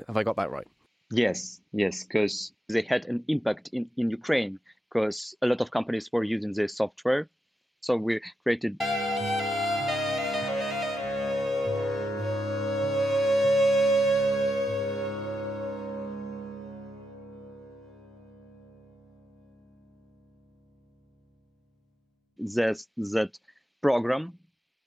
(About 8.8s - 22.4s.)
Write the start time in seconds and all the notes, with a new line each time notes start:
Already playing: C#2 G#2 C#3
8.80 F5
9.17 G#2 G5
9.39 F5
9.80 C#3
9.88 D#5
10.18 F5
10.34 D#5
10.41 C#3
10.48 C#5
10.60 D#5
10.71 F5
10.82 D#5
10.96 C#5
11.03 C#2
11.65 G#2
12.18 G#2 C#5
12.82 C#3
13.44 C#3
14.05 C#2
14.67 G#2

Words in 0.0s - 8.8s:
Have I got that right? Yes, yes, because they had an impact in, in Ukraine because a lot of companies were using their software. So we created